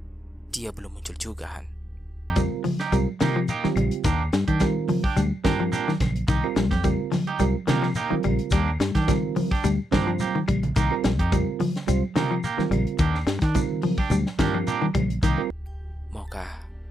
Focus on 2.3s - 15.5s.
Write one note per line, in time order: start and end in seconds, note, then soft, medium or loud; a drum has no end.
2.30 2.47 F2 medium
2.36 2.52 G3 medium
2.36 2.63 G3 medium
2.36 2.63 C4 medium
2.36 2.63 F4 medium
2.36 2.64 A#4 medium
2.36 kick medium
2.36 closed hi-hat medium
2.36 high conga medium
2.36 low conga medium
2.36 claves medium
2.36 shekere medium
2.64 2.80 F3 medium
2.64 open hi-hat medium
2.64 high conga medium
2.64 low conga medium
2.64 shekere soft
2.79 2.96 D#4 soft
2.79 2.95 G4 medium
2.79 snare soft
2.79 closed hi-hat soft
2.92 3.05 C2 medium
2.92 3.08 G3 medium
2.92 3.07 G3 medium
2.92 3.07 C4 medium
2.92 3.07 F4 medium
2.92 3.07 A#4 medium
2.92 closed hi-hat medium
2.92 high conga medium
2.92 claves medium
2.92 shekere medium
3.20 3.45 C3 medium
3.20 3.29 D#3 medium
3.20 3.41 G3 medium
3.20 3.38 A#3 medium
3.20 3.41 C4 medium
3.20 3.38 D#4 medium
3.20 3.42 F4 medium
3.20 3.39 G4 medium
3.20 3.42 A#4 medium
3.20 snare medium
3.20 closed hi-hat soft
3.20 high conga medium
3.20 shekere soft
3.34 3.51 F3 medium
3.34 claves medium
3.48 3.66 A#3 medium
3.48 3.67 D#4 medium
3.48 3.67 G4 medium
3.48 closed hi-hat medium
3.48 shekere medium
3.64 3.71 D#3 medium
3.64 4.04 G3 medium
3.64 4.05 C4 medium
3.64 4.05 F4 medium
3.64 4.05 G4 medium
3.64 muted fingered electric bass stroke soft
3.64 snare soft
3.64 high conga medium
3.76 3.89 A#1 medium
3.76 3.92 G3 medium
3.76 closed hi-hat medium
3.76 low conga medium
3.76 claves medium
3.76 shekere soft
3.91 closed hi-hat medium
4.04 4.29 D#2 loud
4.04 4.20 D#3 medium
4.04 4.22 A#3 medium
4.04 4.22 D4 medium
4.04 4.23 G4 medium
4.04 kick loud
4.04 closed hi-hat medium
4.04 shekere medium
4.19 claves medium
4.33 4.46 G2 medium
4.33 4.49 G3 medium
4.33 snare medium
4.33 closed hi-hat medium
4.33 shekere soft
4.48 4.96 D#3 medium
4.48 4.64 D4 soft
4.48 4.63 G4 medium
4.48 kick medium
4.48 closed hi-hat soft
4.48 high conga medium
4.60 5.02 G3 medium
4.60 4.76 G3 medium
4.60 5.02 C4 medium
4.60 5.02 F4 medium
4.60 5.02 A#4 medium
4.60 kick medium
4.60 snare soft
4.60 closed hi-hat medium
4.60 high conga medium
4.60 claves medium
4.60 shekere medium
4.88 5.04 F3 medium
4.88 open hi-hat medium
4.88 high conga medium
4.88 low conga medium
4.88 shekere soft
5.04 5.20 D4 soft
5.04 5.19 G4 medium
5.04 muted fingered electric bass stroke soft
5.04 kick medium
5.16 5.30 D2 loud
5.16 5.32 G3 medium
5.16 closed hi-hat medium
5.16 high conga medium
5.16 claves medium
5.16 shekere medium
5.44 5.68 G2 medium
5.44 5.53 D#3 medium
5.44 5.92 G3 medium
5.44 5.62 A#3 medium
5.44 5.92 C4 medium
5.44 5.62 D4 medium
5.44 5.92 F4 medium
5.44 5.62 G4 medium
5.44 5.92 A#4 medium
5.44 kick medium
5.44 snare medium
5.44 closed hi-hat medium
5.44 high conga medium
5.44 shekere soft
5.60 5.75 F3 medium
5.60 claves medium
5.72 5.90 A#3 medium
5.72 5.90 D4 medium
5.72 5.90 G4 medium
5.72 closed hi-hat medium
5.72 shekere medium
5.88 5.95 D#3 medium
5.88 snare soft
5.88 high conga medium
6.00 6.24 A#1 medium
6.00 kick medium
6.00 snare soft
6.00 closed hi-hat medium
6.00 high conga medium
6.00 low conga medium
6.00 claves medium
6.00 shekere soft
6.16 closed hi-hat soft
6.28 6.41 C2 loud
6.28 6.44 D#3 medium
6.28 6.46 D#4 medium
6.28 6.46 G4 medium
6.28 muted clean electric guitar stroke medium
6.28 kick loud
6.28 closed hi-hat medium
6.28 shekere medium
6.43 6.63 G3 medium
6.43 6.63 C4 medium
6.43 6.63 F4 medium
6.43 6.63 A#4 medium
6.43 claves medium
6.56 6.71 A#1 medium
6.56 6.72 G3 medium
6.56 snare medium
6.56 closed hi-hat medium
6.56 shekere soft
6.71 6.95 F2 medium
6.71 6.87 G4 medium
6.71 muted clean electric guitar stroke soft
6.71 kick medium
6.71 snare soft
6.71 closed hi-hat soft
6.71 high conga medium
6.84 7.00 G3 medium
6.84 7.11 G3 medium
6.84 7.11 C4 medium
6.84 7.11 F4 medium
6.84 7.11 A#4 medium
6.84 kick medium
6.84 closed hi-hat medium
6.84 high conga medium
6.84 low conga medium
6.84 claves medium
6.84 shekere medium
7.12 7.27 F3 medium
7.12 snare soft
7.12 open hi-hat medium
7.12 high conga medium
7.12 low conga medium
7.12 shekere soft
7.27 7.44 D#4 soft
7.27 7.43 G4 medium
7.27 closed hi-hat medium
7.39 7.53 C2 medium
7.39 7.55 G3 medium
7.39 7.55 C4 medium
7.39 7.55 F4 medium
7.39 7.55 A#4 loud
7.39 closed hi-hat medium
7.39 high conga medium
7.39 claves medium
7.39 shekere medium
7.67 7.92 C3 medium
7.67 7.76 D#3 medium
7.67 7.89 G3 medium
7.67 7.86 A#3 medium
7.67 7.89 C4 medium
7.67 7.86 D#4 medium
7.67 7.89 F4 medium
7.67 7.86 G4 medium
7.67 7.89 A#4 medium
7.67 snare medium
7.67 closed hi-hat medium
7.67 high conga medium
7.67 low conga medium
7.67 shekere soft
7.82 7.98 F3 medium
7.82 snare soft
7.82 claves medium
7.95 8.14 A#3 medium
7.95 8.14 D#4 medium
7.95 8.14 G4 medium
7.95 closed hi-hat medium
7.95 shekere medium
8.10 8.18 D#3 medium
8.10 8.52 G3 medium
8.10 8.52 C4 medium
8.10 8.52 F4 medium
8.10 8.52 A#4 medium
8.10 muted fingered electric bass stroke soft
8.10 high conga medium
8.23 8.38 A#1 medium
8.23 8.40 G3 medium
8.23 closed hi-hat soft
8.23 low conga medium
8.23 claves medium
8.23 shekere soft
8.39 closed hi-hat soft
8.51 8.76 D#2 medium
8.51 8.68 G3 medium
8.51 8.70 A#3 medium
8.51 8.70 D4 medium
8.51 8.70 G4 medium
8.51 kick loud
8.51 closed hi-hat medium
8.51 shekere medium
8.68 claves medium
8.80 8.93 G2 medium
8.80 8.96 G3 medium
8.80 snare medium
8.80 closed hi-hat medium
8.80 shekere soft
8.95 9.43 D#3 medium
8.95 9.11 D4 soft
8.95 9.11 G4 medium
8.95 kick medium
8.95 snare soft
8.95 closed hi-hat medium
8.95 high conga medium
9.07 9.49 G3 medium
9.07 9.24 G3 medium
9.07 9.49 C4 medium
9.07 9.49 F4 medium
9.07 9.49 A#4 medium
9.07 kick medium
9.07 snare soft
9.07 closed hi-hat medium
9.07 high conga medium
9.07 low conga medium
9.07 claves medium
9.07 shekere medium
9.36 9.52 F3 medium
9.36 open hi-hat medium
9.36 high conga medium
9.36 low conga medium
9.36 shekere soft
9.51 9.68 D4 soft
9.51 9.67 G4 medium
9.51 muted fingered electric bass stroke soft
9.51 kick medium
9.64 9.77 D2 loud
9.64 9.79 G3 medium
9.64 closed hi-hat medium
9.64 claves medium
9.64 shekere medium
9.91 10.16 G2 medium
9.91 10.00 D#3 medium
9.91 10.40 G3 medium
9.91 10.10 A#3 medium
9.91 10.39 C4 medium
9.91 10.10 D4 medium
9.91 10.40 F4 medium
9.91 10.10 G4 medium
9.91 10.40 C5 medium
9.91 kick medium
9.91 snare medium
9.91 closed hi-hat medium
9.91 high conga medium
9.91 low conga medium
9.91 shekere soft
10.07 10.22 F3 medium
10.07 claves medium
10.19 10.38 A#3 medium
10.19 10.38 G4 medium
10.19 muted clean electric guitar stroke medium
10.19 closed hi-hat medium
10.19 high conga medium
10.19 shekere medium
10.35 10.42 D#3 medium
10.35 high conga medium
10.48 10.72 A#1 medium
10.48 10.63 G3 medium
10.48 kick medium
10.48 closed hi-hat soft
10.48 low conga medium
10.48 claves medium
10.48 shekere soft
10.63 closed hi-hat medium
10.63 low conga medium
10.76 10.89 C2 medium
10.76 10.92 D#3 medium
10.76 10.94 A#3 medium
10.76 10.94 D#4 medium
10.76 10.94 G4 medium
10.76 kick loud
10.76 closed hi-hat medium
10.76 shekere medium
10.90 11.10 G3 medium
10.90 11.10 C4 medium
10.90 11.11 F4 medium
10.90 11.11 A#4 medium
10.90 claves medium
11.04 11.19 A#1 medium
11.04 11.20 G3 medium
11.04 snare medium
11.04 closed hi-hat medium
11.04 shekere soft
11.19 11.43 F2 medium
11.19 11.36 D#4 soft
11.19 11.35 G4 soft
11.19 kick medium
11.19 closed hi-hat medium
11.32 11.48 G3 medium
11.32 11.59 G3 medium
11.32 11.59 C4 medium
11.32 11.59 F4 medium
11.32 11.59 A#4 medium
11.32 kick medium
11.32 closed hi-hat medium
11.32 high conga medium
11.32 low conga medium
11.32 claves medium
11.32 shekere medium
11.60 11.76 F3 medium
11.60 open hi-hat medium
11.60 high conga medium
11.60 low conga medium
11.60 shekere soft
11.76 snare soft
11.76 closed hi-hat medium
11.87 12.01 C2 loud
11.87 12.02 G3 medium
11.87 12.03 G3 medium
11.87 12.02 C4 medium
11.87 12.02 F4 medium
11.87 12.02 C5 medium
11.87 closed hi-hat medium
11.87 high conga medium
11.87 claves medium
11.87 shekere medium
12.16 12.40 C3 medium
12.16 12.24 D#3 medium
12.16 12.36 G3 medium
12.16 12.33 A#3 medium
12.16 12.36 C4 medium
12.16 12.34 D#4 medium
12.16 12.37 F4 medium
12.16 12.34 G4 medium
12.16 12.37 A#4 medium
12.16 snare medium
12.16 closed hi-hat soft
12.16 high conga loud
12.16 low conga medium
12.16 shekere soft
12.31 12.46 F3 medium
12.31 claves medium
12.44 12.61 A#3 medium
12.44 12.62 G4 medium
12.44 closed hi-hat medium
12.44 shekere medium
12.58 12.65 D#3 medium
12.58 12.99 G3 medium
12.58 12.99 C4 medium
12.58 13.00 F4 medium
12.58 13.00 A#4 medium
12.58 muted fingered electric bass stroke soft
12.58 snare soft
12.58 high conga medium
12.71 12.84 A#1 medium
12.71 12.87 G3 medium
12.71 closed hi-hat soft
12.71 low conga medium
12.71 claves medium
12.71 shekere soft
12.87 closed hi-hat soft
12.99 13.23 D#2 medium
12.99 13.14 D#3 medium
12.99 13.17 A#3 medium
12.99 13.17 D4 medium
12.99 13.18 G4 medium
12.99 kick loud
12.99 closed hi-hat medium
12.99 shekere medium
13.15 snare soft
13.15 claves medium
13.26 13.40 G2 medium
13.26 13.42 G3 medium
13.26 snare medium
13.26 closed hi-hat soft
13.26 shekere soft
13.41 13.90 D#3 medium
13.41 13.59 D4 soft
13.41 muted clean electric guitar stroke medium
13.41 kick medium
13.41 snare soft
13.41 closed hi-hat soft
13.54 13.71 D#3 medium
13.54 13.96 G3 medium
13.54 13.97 C4 medium
13.54 13.97 F4 medium
13.54 13.97 A#4 medium
13.54 kick medium
13.54 closed hi-hat medium
13.54 high conga medium
13.54 low conga medium
13.54 claves medium
13.54 shekere medium
13.82 13.99 F3 medium
13.82 open hi-hat medium
13.82 high conga medium
13.82 low conga medium
13.82 shekere soft
13.97 14.15 D4 soft
13.97 14.14 G4 medium
13.97 muted fingered electric bass stroke soft
13.97 kick medium
14.10 14.23 D2 loud
14.10 14.27 G3 medium
14.10 closed hi-hat medium
14.10 high conga medium
14.10 claves medium
14.10 shekere medium
14.26 snare soft
14.38 14.63 G2 medium
14.38 14.48 D#3 medium
14.38 14.87 G3 medium
14.38 14.57 A#3 medium
14.38 14.87 C4 medium
14.38 14.57 D4 medium
14.38 14.87 F4 medium
14.38 14.57 G4 medium
14.38 14.87 A#4 medium
14.38 kick medium
14.38 snare medium
14.38 closed hi-hat medium
14.38 high conga medium
14.38 shekere soft
14.54 14.70 F3 medium
14.54 claves medium
14.67 14.85 A#3 medium
14.67 14.85 D4 medium
14.67 14.85 G4 medium
14.67 closed hi-hat medium
14.67 shekere medium
14.82 14.89 D#3 medium
14.82 high conga medium
14.94 15.19 A#1 medium
14.94 15.10 G3 medium
14.94 kick medium
14.94 closed hi-hat medium
14.94 high conga medium
14.94 low conga medium
14.94 claves medium
14.94 shekere soft
15.10 closed hi-hat soft
15.23 15.36 C2 medium
15.23 15.38 D#3 medium
15.23 15.40 A#3 medium
15.23 15.41 D#4 medium
15.23 15.41 G4 medium
15.23 kick medium
15.23 closed hi-hat medium
15.23 shekere medium
15.37 15.50 G3 medium
15.37 15.50 C4 medium
15.37 15.50 F4 medium
15.37 15.50 A#4 medium
15.37 claves medium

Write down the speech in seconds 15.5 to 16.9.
Maukah